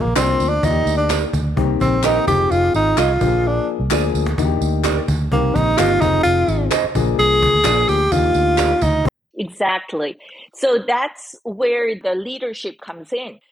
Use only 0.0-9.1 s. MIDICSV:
0, 0, Header, 1, 8, 480
1, 0, Start_track
1, 0, Key_signature, -3, "major"
1, 0, Tempo, 468019
1, 651, Time_signature, 4, 2, 24, 8
1, 9320, End_track
2, 0, Start_track
2, 0, Title_t, "Clean electric guitar"
2, 0, Program_c, 0, 27
2, 161, Note_on_c, 0, 65, 73
2, 169, Note_on_c, 0, 68, 80
2, 174, Note_on_c, 0, 74, 89
2, 282, Note_off_c, 0, 65, 0
2, 286, Note_off_c, 0, 68, 0
2, 289, Note_off_c, 0, 74, 0
2, 1126, Note_on_c, 0, 67, 77
2, 1135, Note_on_c, 0, 70, 85
2, 1141, Note_on_c, 0, 74, 91
2, 1245, Note_off_c, 0, 67, 0
2, 1250, Note_off_c, 0, 70, 0
2, 1253, Note_off_c, 0, 74, 0
2, 2092, Note_on_c, 0, 67, 68
2, 2100, Note_on_c, 0, 70, 72
2, 2107, Note_on_c, 0, 75, 74
2, 2209, Note_off_c, 0, 67, 0
2, 2213, Note_off_c, 0, 70, 0
2, 2217, Note_off_c, 0, 75, 0
2, 3056, Note_on_c, 0, 65, 78
2, 3063, Note_on_c, 0, 68, 80
2, 3071, Note_on_c, 0, 75, 95
2, 3171, Note_off_c, 0, 65, 0
2, 3175, Note_off_c, 0, 68, 0
2, 3179, Note_off_c, 0, 75, 0
2, 4014, Note_on_c, 0, 65, 71
2, 4018, Note_on_c, 0, 68, 84
2, 4028, Note_on_c, 0, 74, 84
2, 4130, Note_off_c, 0, 65, 0
2, 4132, Note_off_c, 0, 68, 0
2, 4138, Note_off_c, 0, 74, 0
2, 4965, Note_on_c, 0, 67, 77
2, 4974, Note_on_c, 0, 70, 79
2, 4980, Note_on_c, 0, 74, 83
2, 5086, Note_off_c, 0, 67, 0
2, 5090, Note_off_c, 0, 70, 0
2, 5094, Note_off_c, 0, 74, 0
2, 5921, Note_on_c, 0, 67, 79
2, 5930, Note_on_c, 0, 70, 80
2, 5933, Note_on_c, 0, 75, 82
2, 6044, Note_off_c, 0, 67, 0
2, 6048, Note_off_c, 0, 70, 0
2, 6049, Note_off_c, 0, 75, 0
2, 6882, Note_on_c, 0, 68, 84
2, 6890, Note_on_c, 0, 72, 90
2, 6897, Note_on_c, 0, 75, 100
2, 7003, Note_off_c, 0, 68, 0
2, 7008, Note_off_c, 0, 72, 0
2, 7011, Note_off_c, 0, 75, 0
2, 7838, Note_on_c, 0, 65, 79
2, 7847, Note_on_c, 0, 68, 86
2, 7852, Note_on_c, 0, 74, 89
2, 7960, Note_off_c, 0, 65, 0
2, 7964, Note_off_c, 0, 68, 0
2, 7967, Note_off_c, 0, 74, 0
2, 8797, Note_on_c, 0, 67, 89
2, 8807, Note_on_c, 0, 70, 77
2, 8813, Note_on_c, 0, 74, 88
2, 8918, Note_off_c, 0, 67, 0
2, 8923, Note_off_c, 0, 70, 0
2, 8926, Note_off_c, 0, 74, 0
2, 9320, End_track
3, 0, Start_track
3, 0, Title_t, "Tenor saxophone"
3, 0, Program_c, 1, 66
3, 7, Note_on_c, 1, 58, 79
3, 159, Note_off_c, 1, 58, 0
3, 165, Note_on_c, 1, 60, 87
3, 496, Note_on_c, 1, 62, 88
3, 511, Note_off_c, 1, 60, 0
3, 656, Note_on_c, 1, 63, 89
3, 672, Note_off_c, 1, 62, 0
3, 974, Note_off_c, 1, 63, 0
3, 994, Note_on_c, 1, 62, 80
3, 1207, Note_off_c, 1, 62, 0
3, 1857, Note_on_c, 1, 60, 84
3, 2101, Note_on_c, 1, 63, 92
3, 2116, Note_off_c, 1, 60, 0
3, 2327, Note_off_c, 1, 63, 0
3, 2333, Note_on_c, 1, 67, 97
3, 2574, Note_on_c, 1, 65, 93
3, 2589, Note_off_c, 1, 67, 0
3, 2814, Note_off_c, 1, 65, 0
3, 2825, Note_on_c, 1, 63, 85
3, 3062, Note_on_c, 1, 65, 87
3, 3078, Note_off_c, 1, 63, 0
3, 3561, Note_on_c, 1, 62, 77
3, 3576, Note_off_c, 1, 65, 0
3, 3788, Note_off_c, 1, 62, 0
3, 5459, Note_on_c, 1, 58, 85
3, 5691, Note_on_c, 1, 63, 94
3, 5707, Note_off_c, 1, 58, 0
3, 5928, Note_on_c, 1, 65, 104
3, 5943, Note_off_c, 1, 63, 0
3, 6161, Note_on_c, 1, 63, 94
3, 6177, Note_off_c, 1, 65, 0
3, 6386, Note_off_c, 1, 63, 0
3, 6392, Note_on_c, 1, 65, 98
3, 6847, Note_off_c, 1, 65, 0
3, 7376, Note_on_c, 1, 68, 107
3, 8087, Note_on_c, 1, 67, 93
3, 8102, Note_off_c, 1, 68, 0
3, 8327, Note_on_c, 1, 65, 103
3, 8342, Note_off_c, 1, 67, 0
3, 9054, Note_on_c, 1, 63, 88
3, 9069, Note_off_c, 1, 65, 0
3, 9289, Note_off_c, 1, 63, 0
3, 9320, End_track
4, 0, Start_track
4, 0, Title_t, "Upright piano"
4, 0, Program_c, 2, 0
4, 169, Note_on_c, 2, 53, 73
4, 170, Note_on_c, 2, 58, 66
4, 170, Note_on_c, 2, 62, 62
4, 172, Note_on_c, 2, 65, 80
4, 499, Note_off_c, 2, 53, 0
4, 499, Note_off_c, 2, 58, 0
4, 500, Note_off_c, 2, 62, 0
4, 500, Note_off_c, 2, 65, 0
4, 645, Note_on_c, 2, 63, 67
4, 651, Note_on_c, 2, 74, 62
4, 652, Note_on_c, 2, 58, 60
4, 654, Note_on_c, 2, 65, 59
4, 709, Note_on_c, 2, 67, 75
4, 710, Note_off_c, 2, 65, 0
4, 1307, Note_off_c, 2, 63, 0
4, 1310, Note_off_c, 2, 58, 0
4, 1310, Note_off_c, 2, 74, 0
4, 1339, Note_off_c, 2, 67, 0
4, 1605, Note_on_c, 2, 51, 91
4, 1606, Note_on_c, 2, 58, 78
4, 1611, Note_on_c, 2, 60, 83
4, 1612, Note_on_c, 2, 67, 98
4, 1993, Note_off_c, 2, 51, 0
4, 1994, Note_off_c, 2, 58, 0
4, 1996, Note_off_c, 2, 60, 0
4, 1997, Note_off_c, 2, 67, 0
4, 2090, Note_on_c, 2, 51, 69
4, 2093, Note_on_c, 2, 58, 65
4, 2098, Note_on_c, 2, 60, 67
4, 2101, Note_on_c, 2, 67, 83
4, 2320, Note_off_c, 2, 60, 0
4, 2326, Note_off_c, 2, 67, 0
4, 2330, Note_on_c, 2, 53, 74
4, 2332, Note_off_c, 2, 51, 0
4, 2333, Note_off_c, 2, 58, 0
4, 2335, Note_on_c, 2, 60, 66
4, 2336, Note_on_c, 2, 63, 66
4, 2341, Note_on_c, 2, 67, 67
4, 2395, Note_off_c, 2, 67, 0
4, 2395, Note_on_c, 2, 68, 76
4, 3100, Note_off_c, 2, 53, 0
4, 3103, Note_off_c, 2, 60, 0
4, 3103, Note_off_c, 2, 63, 0
4, 3133, Note_off_c, 2, 68, 0
4, 3291, Note_on_c, 2, 53, 73
4, 3291, Note_on_c, 2, 62, 67
4, 3294, Note_on_c, 2, 58, 72
4, 3296, Note_on_c, 2, 67, 67
4, 3352, Note_on_c, 2, 68, 81
4, 3353, Note_off_c, 2, 67, 0
4, 3869, Note_off_c, 2, 53, 0
4, 3869, Note_off_c, 2, 62, 0
4, 3870, Note_off_c, 2, 58, 0
4, 3899, Note_off_c, 2, 68, 0
4, 4012, Note_on_c, 2, 58, 76
4, 4013, Note_on_c, 2, 53, 87
4, 4014, Note_on_c, 2, 62, 76
4, 4020, Note_on_c, 2, 68, 96
4, 4342, Note_off_c, 2, 53, 0
4, 4342, Note_off_c, 2, 58, 0
4, 4343, Note_off_c, 2, 62, 0
4, 4346, Note_off_c, 2, 68, 0
4, 4495, Note_on_c, 2, 58, 72
4, 4495, Note_on_c, 2, 62, 72
4, 4496, Note_on_c, 2, 63, 78
4, 4499, Note_on_c, 2, 66, 66
4, 4554, Note_off_c, 2, 66, 0
4, 4555, Note_on_c, 2, 67, 86
4, 5152, Note_off_c, 2, 58, 0
4, 5152, Note_off_c, 2, 62, 0
4, 5153, Note_off_c, 2, 63, 0
4, 5182, Note_off_c, 2, 67, 0
4, 5453, Note_on_c, 2, 51, 75
4, 5455, Note_on_c, 2, 60, 68
4, 5457, Note_on_c, 2, 58, 68
4, 5458, Note_on_c, 2, 67, 79
4, 5837, Note_off_c, 2, 51, 0
4, 5838, Note_off_c, 2, 60, 0
4, 5839, Note_off_c, 2, 58, 0
4, 5839, Note_off_c, 2, 67, 0
4, 5924, Note_on_c, 2, 51, 72
4, 5926, Note_on_c, 2, 67, 77
4, 5928, Note_on_c, 2, 58, 65
4, 5930, Note_on_c, 2, 60, 63
4, 6153, Note_off_c, 2, 60, 0
4, 6168, Note_on_c, 2, 60, 68
4, 6169, Note_off_c, 2, 51, 0
4, 6169, Note_off_c, 2, 67, 0
4, 6170, Note_on_c, 2, 53, 70
4, 6170, Note_on_c, 2, 63, 67
4, 6171, Note_off_c, 2, 58, 0
4, 6175, Note_on_c, 2, 68, 80
4, 6938, Note_off_c, 2, 53, 0
4, 6938, Note_off_c, 2, 60, 0
4, 6938, Note_off_c, 2, 63, 0
4, 6941, Note_off_c, 2, 68, 0
4, 7130, Note_on_c, 2, 58, 88
4, 7133, Note_on_c, 2, 53, 88
4, 7134, Note_on_c, 2, 62, 85
4, 7136, Note_on_c, 2, 68, 97
4, 7705, Note_off_c, 2, 58, 0
4, 7707, Note_off_c, 2, 53, 0
4, 7708, Note_off_c, 2, 62, 0
4, 7708, Note_off_c, 2, 68, 0
4, 7848, Note_on_c, 2, 53, 74
4, 7848, Note_on_c, 2, 58, 69
4, 7850, Note_on_c, 2, 62, 68
4, 7851, Note_on_c, 2, 68, 82
4, 8177, Note_off_c, 2, 53, 0
4, 8177, Note_off_c, 2, 58, 0
4, 8178, Note_off_c, 2, 62, 0
4, 8178, Note_off_c, 2, 68, 0
4, 8330, Note_on_c, 2, 63, 72
4, 8335, Note_on_c, 2, 58, 62
4, 8335, Note_on_c, 2, 62, 65
4, 8335, Note_on_c, 2, 67, 78
4, 8985, Note_off_c, 2, 63, 0
4, 8988, Note_off_c, 2, 58, 0
4, 8988, Note_off_c, 2, 62, 0
4, 8988, Note_off_c, 2, 67, 0
4, 9275, Note_on_c, 2, 58, 73
4, 9277, Note_on_c, 2, 51, 77
4, 9277, Note_on_c, 2, 60, 71
4, 9283, Note_on_c, 2, 67, 84
4, 9320, Note_off_c, 2, 51, 0
4, 9320, Note_off_c, 2, 58, 0
4, 9320, Note_off_c, 2, 60, 0
4, 9320, Note_off_c, 2, 67, 0
4, 9320, End_track
5, 0, Start_track
5, 0, Title_t, "Fingered electric bass"
5, 0, Program_c, 3, 33
5, 49, Note_on_c, 3, 34, 77
5, 144, Note_off_c, 3, 34, 0
5, 171, Note_on_c, 3, 36, 78
5, 361, Note_off_c, 3, 36, 0
5, 408, Note_on_c, 3, 38, 86
5, 599, Note_off_c, 3, 38, 0
5, 648, Note_on_c, 3, 39, 105
5, 840, Note_off_c, 3, 39, 0
5, 878, Note_on_c, 3, 38, 101
5, 1264, Note_off_c, 3, 38, 0
5, 1368, Note_on_c, 3, 38, 90
5, 1560, Note_off_c, 3, 38, 0
5, 1612, Note_on_c, 3, 36, 104
5, 1802, Note_off_c, 3, 36, 0
5, 1858, Note_on_c, 3, 34, 84
5, 2236, Note_off_c, 3, 34, 0
5, 2334, Note_on_c, 3, 29, 93
5, 2524, Note_off_c, 3, 29, 0
5, 2571, Note_on_c, 3, 29, 89
5, 2762, Note_off_c, 3, 29, 0
5, 2814, Note_on_c, 3, 32, 81
5, 3004, Note_off_c, 3, 32, 0
5, 3050, Note_on_c, 3, 36, 90
5, 3242, Note_off_c, 3, 36, 0
5, 3293, Note_on_c, 3, 34, 98
5, 3674, Note_off_c, 3, 34, 0
5, 3892, Note_on_c, 3, 36, 71
5, 3988, Note_off_c, 3, 36, 0
5, 4007, Note_on_c, 3, 38, 84
5, 4200, Note_off_c, 3, 38, 0
5, 4250, Note_on_c, 3, 38, 85
5, 4442, Note_off_c, 3, 38, 0
5, 4491, Note_on_c, 3, 39, 97
5, 4682, Note_off_c, 3, 39, 0
5, 4725, Note_on_c, 3, 38, 92
5, 5109, Note_off_c, 3, 38, 0
5, 5214, Note_on_c, 3, 38, 91
5, 5404, Note_off_c, 3, 38, 0
5, 5450, Note_on_c, 3, 36, 101
5, 5641, Note_off_c, 3, 36, 0
5, 5699, Note_on_c, 3, 34, 86
5, 5887, Note_off_c, 3, 34, 0
5, 5939, Note_on_c, 3, 31, 89
5, 6127, Note_off_c, 3, 31, 0
5, 6171, Note_on_c, 3, 29, 92
5, 6362, Note_off_c, 3, 29, 0
5, 6410, Note_on_c, 3, 29, 96
5, 6601, Note_off_c, 3, 29, 0
5, 6646, Note_on_c, 3, 32, 96
5, 6838, Note_off_c, 3, 32, 0
5, 7129, Note_on_c, 3, 34, 106
5, 7319, Note_off_c, 3, 34, 0
5, 7368, Note_on_c, 3, 36, 88
5, 7654, Note_off_c, 3, 36, 0
5, 7726, Note_on_c, 3, 38, 75
5, 7823, Note_off_c, 3, 38, 0
5, 7849, Note_on_c, 3, 34, 91
5, 8039, Note_off_c, 3, 34, 0
5, 8092, Note_on_c, 3, 38, 88
5, 8280, Note_off_c, 3, 38, 0
5, 8326, Note_on_c, 3, 39, 99
5, 8516, Note_off_c, 3, 39, 0
5, 8563, Note_on_c, 3, 38, 94
5, 8944, Note_off_c, 3, 38, 0
5, 9048, Note_on_c, 3, 38, 93
5, 9237, Note_off_c, 3, 38, 0
5, 9283, Note_on_c, 3, 36, 99
5, 9320, Note_off_c, 3, 36, 0
5, 9320, End_track
6, 0, Start_track
6, 0, Title_t, "Cajon"
6, 49, Note_on_c, 9, 38, 34
6, 152, Note_off_c, 9, 38, 0
6, 165, Note_on_c, 9, 38, 103
6, 268, Note_off_c, 9, 38, 0
6, 405, Note_on_c, 9, 38, 42
6, 508, Note_off_c, 9, 38, 0
6, 647, Note_on_c, 9, 36, 101
6, 750, Note_off_c, 9, 36, 0
6, 772, Note_on_c, 9, 38, 32
6, 874, Note_off_c, 9, 38, 0
6, 886, Note_on_c, 9, 38, 41
6, 988, Note_off_c, 9, 38, 0
6, 1126, Note_on_c, 9, 38, 99
6, 1228, Note_off_c, 9, 38, 0
6, 1368, Note_on_c, 9, 36, 84
6, 1471, Note_off_c, 9, 36, 0
6, 1611, Note_on_c, 9, 36, 97
6, 1714, Note_off_c, 9, 36, 0
6, 1858, Note_on_c, 9, 36, 100
6, 1961, Note_off_c, 9, 36, 0
6, 1979, Note_on_c, 9, 38, 33
6, 2082, Note_off_c, 9, 38, 0
6, 2093, Note_on_c, 9, 38, 102
6, 2196, Note_off_c, 9, 38, 0
6, 2332, Note_on_c, 9, 36, 101
6, 2435, Note_off_c, 9, 36, 0
6, 2699, Note_on_c, 9, 38, 33
6, 2801, Note_off_c, 9, 38, 0
6, 3057, Note_on_c, 9, 38, 101
6, 3159, Note_off_c, 9, 38, 0
6, 3293, Note_on_c, 9, 36, 95
6, 3396, Note_off_c, 9, 36, 0
6, 3528, Note_on_c, 9, 38, 45
6, 3630, Note_off_c, 9, 38, 0
6, 3768, Note_on_c, 9, 38, 39
6, 3870, Note_off_c, 9, 38, 0
6, 4013, Note_on_c, 9, 38, 53
6, 4116, Note_off_c, 9, 38, 0
6, 4252, Note_on_c, 9, 38, 41
6, 4355, Note_off_c, 9, 38, 0
6, 4373, Note_on_c, 9, 38, 84
6, 4475, Note_off_c, 9, 38, 0
6, 4492, Note_on_c, 9, 36, 102
6, 4595, Note_off_c, 9, 36, 0
6, 4619, Note_on_c, 9, 38, 33
6, 4722, Note_off_c, 9, 38, 0
6, 4732, Note_on_c, 9, 38, 42
6, 4834, Note_off_c, 9, 38, 0
6, 4978, Note_on_c, 9, 38, 109
6, 5080, Note_off_c, 9, 38, 0
6, 5213, Note_on_c, 9, 36, 83
6, 5315, Note_off_c, 9, 36, 0
6, 5452, Note_on_c, 9, 36, 96
6, 5554, Note_off_c, 9, 36, 0
6, 5698, Note_on_c, 9, 36, 104
6, 5800, Note_off_c, 9, 36, 0
6, 5819, Note_on_c, 9, 38, 35
6, 5921, Note_off_c, 9, 38, 0
6, 5932, Note_on_c, 9, 38, 110
6, 6035, Note_off_c, 9, 38, 0
6, 6171, Note_on_c, 9, 36, 104
6, 6274, Note_off_c, 9, 36, 0
6, 6415, Note_on_c, 9, 38, 47
6, 6517, Note_off_c, 9, 38, 0
6, 6541, Note_on_c, 9, 38, 32
6, 6643, Note_off_c, 9, 38, 0
6, 6655, Note_on_c, 9, 38, 39
6, 6757, Note_off_c, 9, 38, 0
6, 6890, Note_on_c, 9, 38, 99
6, 6993, Note_off_c, 9, 38, 0
6, 7130, Note_on_c, 9, 36, 94
6, 7233, Note_off_c, 9, 36, 0
6, 7615, Note_on_c, 9, 36, 104
6, 7718, Note_off_c, 9, 36, 0
6, 7736, Note_on_c, 9, 38, 35
6, 7838, Note_off_c, 9, 38, 0
6, 7846, Note_on_c, 9, 38, 110
6, 7948, Note_off_c, 9, 38, 0
6, 8087, Note_on_c, 9, 38, 46
6, 8190, Note_off_c, 9, 38, 0
6, 8327, Note_on_c, 9, 36, 99
6, 8430, Note_off_c, 9, 36, 0
6, 8453, Note_on_c, 9, 38, 33
6, 8556, Note_off_c, 9, 38, 0
6, 8567, Note_on_c, 9, 38, 43
6, 8670, Note_off_c, 9, 38, 0
6, 8809, Note_on_c, 9, 38, 108
6, 8912, Note_off_c, 9, 38, 0
6, 9044, Note_on_c, 9, 36, 92
6, 9147, Note_off_c, 9, 36, 0
6, 9284, Note_on_c, 9, 36, 95
6, 9320, Note_off_c, 9, 36, 0
6, 9320, End_track
7, 0, Start_track
7, 0, Title_t, "Muted fingered electric bass strokes"
7, 7017, Note_on_c, 9, 29, 43
7, 7119, Note_off_c, 9, 29, 0
7, 9320, End_track
8, 0, Start_track
8, 0, Title_t, "Drums"
8, 166, Note_on_c, 9, 39, 100
8, 166, Note_on_c, 9, 54, 101
8, 268, Note_off_c, 9, 39, 0
8, 268, Note_off_c, 9, 54, 0
8, 411, Note_on_c, 9, 54, 57
8, 513, Note_off_c, 9, 54, 0
8, 654, Note_on_c, 9, 54, 57
8, 756, Note_off_c, 9, 54, 0
8, 891, Note_on_c, 9, 54, 56
8, 994, Note_off_c, 9, 54, 0
8, 1127, Note_on_c, 9, 39, 85
8, 1127, Note_on_c, 9, 54, 82
8, 1229, Note_off_c, 9, 39, 0
8, 1229, Note_off_c, 9, 54, 0
8, 1374, Note_on_c, 9, 54, 52
8, 1477, Note_off_c, 9, 54, 0
8, 1856, Note_on_c, 9, 54, 31
8, 1959, Note_off_c, 9, 54, 0
8, 2085, Note_on_c, 9, 39, 102
8, 2085, Note_on_c, 9, 54, 102
8, 2188, Note_off_c, 9, 39, 0
8, 2188, Note_off_c, 9, 54, 0
8, 2336, Note_on_c, 9, 54, 54
8, 2438, Note_off_c, 9, 54, 0
8, 2581, Note_on_c, 9, 54, 54
8, 2684, Note_off_c, 9, 54, 0
8, 2815, Note_on_c, 9, 54, 54
8, 2918, Note_off_c, 9, 54, 0
8, 3052, Note_on_c, 9, 39, 85
8, 3052, Note_on_c, 9, 54, 86
8, 3155, Note_off_c, 9, 39, 0
8, 3155, Note_off_c, 9, 54, 0
8, 3291, Note_on_c, 9, 54, 50
8, 3394, Note_off_c, 9, 54, 0
8, 4006, Note_on_c, 9, 39, 103
8, 4006, Note_on_c, 9, 54, 97
8, 4108, Note_off_c, 9, 39, 0
8, 4108, Note_off_c, 9, 54, 0
8, 4256, Note_on_c, 9, 54, 55
8, 4358, Note_off_c, 9, 54, 0
8, 4502, Note_on_c, 9, 54, 56
8, 4605, Note_off_c, 9, 54, 0
8, 4734, Note_on_c, 9, 54, 56
8, 4837, Note_off_c, 9, 54, 0
8, 4966, Note_on_c, 9, 39, 86
8, 4966, Note_on_c, 9, 54, 90
8, 5068, Note_off_c, 9, 39, 0
8, 5068, Note_off_c, 9, 54, 0
8, 5213, Note_on_c, 9, 54, 52
8, 5316, Note_off_c, 9, 54, 0
8, 5700, Note_on_c, 9, 54, 32
8, 5803, Note_off_c, 9, 54, 0
8, 5932, Note_on_c, 9, 39, 103
8, 5932, Note_on_c, 9, 54, 103
8, 6034, Note_off_c, 9, 39, 0
8, 6034, Note_off_c, 9, 54, 0
8, 6170, Note_on_c, 9, 54, 56
8, 6273, Note_off_c, 9, 54, 0
8, 6410, Note_on_c, 9, 54, 55
8, 6512, Note_off_c, 9, 54, 0
8, 6652, Note_on_c, 9, 54, 56
8, 6754, Note_off_c, 9, 54, 0
8, 6885, Note_on_c, 9, 39, 90
8, 6885, Note_on_c, 9, 54, 91
8, 6987, Note_off_c, 9, 39, 0
8, 6987, Note_off_c, 9, 54, 0
8, 7130, Note_on_c, 9, 54, 52
8, 7233, Note_off_c, 9, 54, 0
8, 7375, Note_on_c, 9, 54, 35
8, 7478, Note_off_c, 9, 54, 0
8, 7615, Note_on_c, 9, 54, 36
8, 7718, Note_off_c, 9, 54, 0
8, 7840, Note_on_c, 9, 39, 101
8, 7840, Note_on_c, 9, 54, 96
8, 7943, Note_off_c, 9, 39, 0
8, 7943, Note_off_c, 9, 54, 0
8, 8090, Note_on_c, 9, 54, 57
8, 8192, Note_off_c, 9, 54, 0
8, 8327, Note_on_c, 9, 54, 60
8, 8430, Note_off_c, 9, 54, 0
8, 8558, Note_on_c, 9, 54, 58
8, 8661, Note_off_c, 9, 54, 0
8, 8799, Note_on_c, 9, 39, 89
8, 8799, Note_on_c, 9, 54, 86
8, 8901, Note_off_c, 9, 39, 0
8, 8901, Note_off_c, 9, 54, 0
8, 9041, Note_on_c, 9, 54, 54
8, 9143, Note_off_c, 9, 54, 0
8, 9320, End_track
0, 0, End_of_file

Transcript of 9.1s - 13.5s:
Exactly. So that's where the leadership comes in.